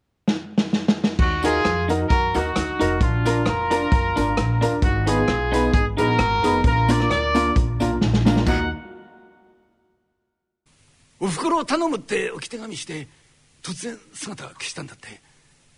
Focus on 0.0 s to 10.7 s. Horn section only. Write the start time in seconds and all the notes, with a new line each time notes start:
1.20 D#4 F#4
1.44 F4 G#4
2.09 F#4 A#4
2.36 D#4 F#4
3.02 D4 F4
3.48 F4 A#4
4.84 D#4 F#4
5.08 F4 G#4
5.74 D#4 G#4
5.99 F#4 A#4
6.66 F4 A#4
6.90 A#4 D5
7.11 A#4 D5
8.48 F#5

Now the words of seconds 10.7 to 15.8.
おふくろを頼むって置き手紙して突然姿を消したんだって。